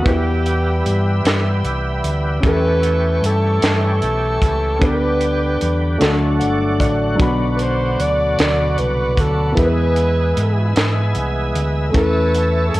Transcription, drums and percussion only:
0, 0, Header, 1, 2, 480
1, 0, Start_track
1, 0, Tempo, 792602
1, 36, Time_signature, 6, 3, 24, 8
1, 7747, End_track
2, 0, Start_track
2, 0, Title_t, "Drums"
2, 36, Note_on_c, 9, 36, 94
2, 37, Note_on_c, 9, 42, 57
2, 97, Note_off_c, 9, 36, 0
2, 98, Note_off_c, 9, 42, 0
2, 278, Note_on_c, 9, 42, 46
2, 338, Note_off_c, 9, 42, 0
2, 519, Note_on_c, 9, 42, 50
2, 579, Note_off_c, 9, 42, 0
2, 758, Note_on_c, 9, 42, 72
2, 766, Note_on_c, 9, 38, 85
2, 819, Note_off_c, 9, 42, 0
2, 827, Note_off_c, 9, 38, 0
2, 997, Note_on_c, 9, 42, 41
2, 1057, Note_off_c, 9, 42, 0
2, 1237, Note_on_c, 9, 42, 55
2, 1298, Note_off_c, 9, 42, 0
2, 1474, Note_on_c, 9, 36, 97
2, 1475, Note_on_c, 9, 42, 58
2, 1535, Note_off_c, 9, 36, 0
2, 1535, Note_off_c, 9, 42, 0
2, 1714, Note_on_c, 9, 42, 43
2, 1775, Note_off_c, 9, 42, 0
2, 1961, Note_on_c, 9, 42, 53
2, 2021, Note_off_c, 9, 42, 0
2, 2195, Note_on_c, 9, 42, 71
2, 2203, Note_on_c, 9, 38, 84
2, 2255, Note_off_c, 9, 42, 0
2, 2263, Note_off_c, 9, 38, 0
2, 2434, Note_on_c, 9, 42, 41
2, 2495, Note_off_c, 9, 42, 0
2, 2675, Note_on_c, 9, 36, 67
2, 2678, Note_on_c, 9, 42, 52
2, 2735, Note_off_c, 9, 36, 0
2, 2738, Note_off_c, 9, 42, 0
2, 2916, Note_on_c, 9, 36, 95
2, 2917, Note_on_c, 9, 42, 58
2, 2977, Note_off_c, 9, 36, 0
2, 2977, Note_off_c, 9, 42, 0
2, 3154, Note_on_c, 9, 42, 47
2, 3215, Note_off_c, 9, 42, 0
2, 3400, Note_on_c, 9, 42, 53
2, 3460, Note_off_c, 9, 42, 0
2, 3640, Note_on_c, 9, 42, 70
2, 3648, Note_on_c, 9, 38, 86
2, 3700, Note_off_c, 9, 42, 0
2, 3708, Note_off_c, 9, 38, 0
2, 3880, Note_on_c, 9, 42, 43
2, 3941, Note_off_c, 9, 42, 0
2, 4117, Note_on_c, 9, 36, 65
2, 4124, Note_on_c, 9, 42, 55
2, 4178, Note_off_c, 9, 36, 0
2, 4184, Note_off_c, 9, 42, 0
2, 4358, Note_on_c, 9, 36, 94
2, 4361, Note_on_c, 9, 42, 59
2, 4419, Note_off_c, 9, 36, 0
2, 4421, Note_off_c, 9, 42, 0
2, 4598, Note_on_c, 9, 42, 45
2, 4658, Note_off_c, 9, 42, 0
2, 4844, Note_on_c, 9, 42, 50
2, 4904, Note_off_c, 9, 42, 0
2, 5080, Note_on_c, 9, 42, 74
2, 5088, Note_on_c, 9, 38, 88
2, 5140, Note_off_c, 9, 42, 0
2, 5148, Note_off_c, 9, 38, 0
2, 5316, Note_on_c, 9, 42, 41
2, 5377, Note_off_c, 9, 42, 0
2, 5556, Note_on_c, 9, 36, 62
2, 5561, Note_on_c, 9, 42, 54
2, 5616, Note_off_c, 9, 36, 0
2, 5622, Note_off_c, 9, 42, 0
2, 5796, Note_on_c, 9, 42, 55
2, 5797, Note_on_c, 9, 36, 91
2, 5856, Note_off_c, 9, 42, 0
2, 5857, Note_off_c, 9, 36, 0
2, 6032, Note_on_c, 9, 42, 46
2, 6093, Note_off_c, 9, 42, 0
2, 6279, Note_on_c, 9, 42, 53
2, 6339, Note_off_c, 9, 42, 0
2, 6515, Note_on_c, 9, 42, 75
2, 6523, Note_on_c, 9, 38, 88
2, 6576, Note_off_c, 9, 42, 0
2, 6584, Note_off_c, 9, 38, 0
2, 6752, Note_on_c, 9, 42, 43
2, 6813, Note_off_c, 9, 42, 0
2, 6998, Note_on_c, 9, 42, 53
2, 7059, Note_off_c, 9, 42, 0
2, 7234, Note_on_c, 9, 36, 93
2, 7236, Note_on_c, 9, 42, 59
2, 7294, Note_off_c, 9, 36, 0
2, 7297, Note_off_c, 9, 42, 0
2, 7475, Note_on_c, 9, 42, 45
2, 7535, Note_off_c, 9, 42, 0
2, 7716, Note_on_c, 9, 42, 50
2, 7747, Note_off_c, 9, 42, 0
2, 7747, End_track
0, 0, End_of_file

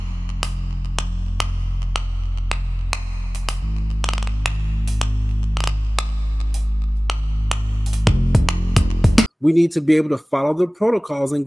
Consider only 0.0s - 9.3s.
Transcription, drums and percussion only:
0, 0, Header, 1, 2, 480
1, 0, Start_track
1, 0, Tempo, 555556
1, 1212, Time_signature, 4, 2, 24, 8
1, 8001, End_track
2, 0, Start_track
2, 0, Title_t, "Drums"
2, 372, Note_on_c, 9, 26, 50
2, 372, Note_on_c, 9, 46, 69
2, 458, Note_off_c, 9, 26, 0
2, 458, Note_off_c, 9, 46, 0
2, 852, Note_on_c, 9, 26, 48
2, 938, Note_off_c, 9, 26, 0
2, 1212, Note_on_c, 9, 26, 67
2, 1298, Note_off_c, 9, 26, 0
2, 1692, Note_on_c, 9, 26, 49
2, 1778, Note_off_c, 9, 26, 0
2, 2172, Note_on_c, 9, 26, 48
2, 2259, Note_off_c, 9, 26, 0
2, 2532, Note_on_c, 9, 26, 72
2, 2619, Note_off_c, 9, 26, 0
2, 2892, Note_on_c, 9, 46, 54
2, 2979, Note_off_c, 9, 46, 0
2, 3012, Note_on_c, 9, 26, 47
2, 3012, Note_on_c, 9, 46, 67
2, 3099, Note_off_c, 9, 26, 0
2, 3099, Note_off_c, 9, 46, 0
2, 3492, Note_on_c, 9, 26, 42
2, 3533, Note_off_c, 9, 26, 0
2, 3533, Note_on_c, 9, 26, 35
2, 3573, Note_off_c, 9, 26, 0
2, 3573, Note_on_c, 9, 26, 29
2, 3612, Note_off_c, 9, 26, 0
2, 3612, Note_on_c, 9, 26, 25
2, 3652, Note_off_c, 9, 26, 0
2, 3652, Note_on_c, 9, 26, 20
2, 3692, Note_off_c, 9, 26, 0
2, 3692, Note_on_c, 9, 26, 17
2, 3778, Note_off_c, 9, 26, 0
2, 3852, Note_on_c, 9, 26, 67
2, 3938, Note_off_c, 9, 26, 0
2, 4212, Note_on_c, 9, 46, 70
2, 4299, Note_off_c, 9, 46, 0
2, 4332, Note_on_c, 9, 26, 47
2, 4418, Note_off_c, 9, 26, 0
2, 4812, Note_on_c, 9, 26, 22
2, 4842, Note_off_c, 9, 26, 0
2, 4842, Note_on_c, 9, 26, 27
2, 4872, Note_off_c, 9, 26, 0
2, 4872, Note_on_c, 9, 26, 33
2, 4902, Note_off_c, 9, 26, 0
2, 4902, Note_on_c, 9, 26, 39
2, 4989, Note_off_c, 9, 26, 0
2, 5172, Note_on_c, 9, 26, 66
2, 5258, Note_off_c, 9, 26, 0
2, 5652, Note_on_c, 9, 46, 74
2, 5738, Note_off_c, 9, 46, 0
2, 6133, Note_on_c, 9, 26, 47
2, 6219, Note_off_c, 9, 26, 0
2, 6492, Note_on_c, 9, 26, 71
2, 6579, Note_off_c, 9, 26, 0
2, 6792, Note_on_c, 9, 46, 60
2, 6853, Note_off_c, 9, 46, 0
2, 6853, Note_on_c, 9, 46, 71
2, 6939, Note_off_c, 9, 46, 0
2, 6972, Note_on_c, 9, 36, 100
2, 6973, Note_on_c, 9, 26, 54
2, 7059, Note_off_c, 9, 26, 0
2, 7059, Note_off_c, 9, 36, 0
2, 7212, Note_on_c, 9, 36, 126
2, 7213, Note_on_c, 9, 42, 56
2, 7299, Note_off_c, 9, 36, 0
2, 7300, Note_off_c, 9, 42, 0
2, 7333, Note_on_c, 9, 26, 80
2, 7419, Note_off_c, 9, 26, 0
2, 7572, Note_on_c, 9, 36, 109
2, 7573, Note_on_c, 9, 26, 56
2, 7573, Note_on_c, 9, 42, 82
2, 7659, Note_off_c, 9, 26, 0
2, 7659, Note_off_c, 9, 36, 0
2, 7659, Note_off_c, 9, 42, 0
2, 7812, Note_on_c, 9, 36, 107
2, 7813, Note_on_c, 9, 46, 58
2, 7899, Note_off_c, 9, 36, 0
2, 7899, Note_off_c, 9, 46, 0
2, 7932, Note_on_c, 9, 26, 83
2, 7932, Note_on_c, 9, 38, 124
2, 7932, Note_on_c, 9, 42, 100
2, 8001, Note_off_c, 9, 26, 0
2, 8001, Note_off_c, 9, 38, 0
2, 8001, Note_off_c, 9, 42, 0
2, 8001, End_track
0, 0, End_of_file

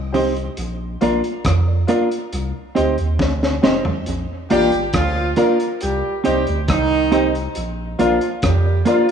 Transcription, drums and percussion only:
0, 0, Header, 1, 2, 480
1, 0, Start_track
1, 0, Key_signature, -2, "major"
1, 0, Tempo, 873362
1, 316, Time_signature, 4, 2, 24, 8
1, 5007, End_track
2, 0, Start_track
2, 0, Title_t, "Drums"
2, 78, Note_on_c, 9, 46, 53
2, 133, Note_off_c, 9, 46, 0
2, 201, Note_on_c, 9, 42, 52
2, 256, Note_off_c, 9, 42, 0
2, 314, Note_on_c, 9, 42, 78
2, 369, Note_off_c, 9, 42, 0
2, 557, Note_on_c, 9, 42, 71
2, 612, Note_off_c, 9, 42, 0
2, 681, Note_on_c, 9, 42, 53
2, 735, Note_off_c, 9, 42, 0
2, 794, Note_on_c, 9, 42, 83
2, 796, Note_on_c, 9, 36, 104
2, 803, Note_on_c, 9, 37, 107
2, 849, Note_off_c, 9, 42, 0
2, 851, Note_off_c, 9, 36, 0
2, 857, Note_off_c, 9, 37, 0
2, 1034, Note_on_c, 9, 42, 67
2, 1089, Note_off_c, 9, 42, 0
2, 1162, Note_on_c, 9, 42, 59
2, 1217, Note_off_c, 9, 42, 0
2, 1278, Note_on_c, 9, 42, 91
2, 1333, Note_off_c, 9, 42, 0
2, 1519, Note_on_c, 9, 42, 73
2, 1574, Note_off_c, 9, 42, 0
2, 1636, Note_on_c, 9, 42, 42
2, 1691, Note_off_c, 9, 42, 0
2, 1755, Note_on_c, 9, 36, 99
2, 1761, Note_on_c, 9, 38, 53
2, 1810, Note_off_c, 9, 36, 0
2, 1816, Note_off_c, 9, 38, 0
2, 1885, Note_on_c, 9, 38, 58
2, 1940, Note_off_c, 9, 38, 0
2, 1998, Note_on_c, 9, 38, 86
2, 2053, Note_off_c, 9, 38, 0
2, 2116, Note_on_c, 9, 43, 79
2, 2171, Note_off_c, 9, 43, 0
2, 2233, Note_on_c, 9, 42, 82
2, 2288, Note_off_c, 9, 42, 0
2, 2474, Note_on_c, 9, 42, 71
2, 2529, Note_off_c, 9, 42, 0
2, 2593, Note_on_c, 9, 42, 46
2, 2648, Note_off_c, 9, 42, 0
2, 2709, Note_on_c, 9, 42, 79
2, 2713, Note_on_c, 9, 36, 104
2, 2717, Note_on_c, 9, 37, 114
2, 2764, Note_off_c, 9, 42, 0
2, 2768, Note_off_c, 9, 36, 0
2, 2772, Note_off_c, 9, 37, 0
2, 2947, Note_on_c, 9, 42, 75
2, 3002, Note_off_c, 9, 42, 0
2, 3076, Note_on_c, 9, 42, 59
2, 3131, Note_off_c, 9, 42, 0
2, 3191, Note_on_c, 9, 42, 88
2, 3246, Note_off_c, 9, 42, 0
2, 3433, Note_on_c, 9, 42, 66
2, 3488, Note_off_c, 9, 42, 0
2, 3555, Note_on_c, 9, 42, 42
2, 3610, Note_off_c, 9, 42, 0
2, 3671, Note_on_c, 9, 42, 81
2, 3674, Note_on_c, 9, 36, 112
2, 3681, Note_on_c, 9, 37, 105
2, 3726, Note_off_c, 9, 42, 0
2, 3729, Note_off_c, 9, 36, 0
2, 3736, Note_off_c, 9, 37, 0
2, 3914, Note_on_c, 9, 42, 72
2, 3969, Note_off_c, 9, 42, 0
2, 4039, Note_on_c, 9, 42, 50
2, 4094, Note_off_c, 9, 42, 0
2, 4149, Note_on_c, 9, 42, 83
2, 4204, Note_off_c, 9, 42, 0
2, 4393, Note_on_c, 9, 42, 65
2, 4448, Note_off_c, 9, 42, 0
2, 4513, Note_on_c, 9, 42, 48
2, 4568, Note_off_c, 9, 42, 0
2, 4629, Note_on_c, 9, 42, 83
2, 4633, Note_on_c, 9, 36, 99
2, 4637, Note_on_c, 9, 37, 103
2, 4684, Note_off_c, 9, 42, 0
2, 4688, Note_off_c, 9, 36, 0
2, 4692, Note_off_c, 9, 37, 0
2, 4867, Note_on_c, 9, 42, 69
2, 4922, Note_off_c, 9, 42, 0
2, 5007, End_track
0, 0, End_of_file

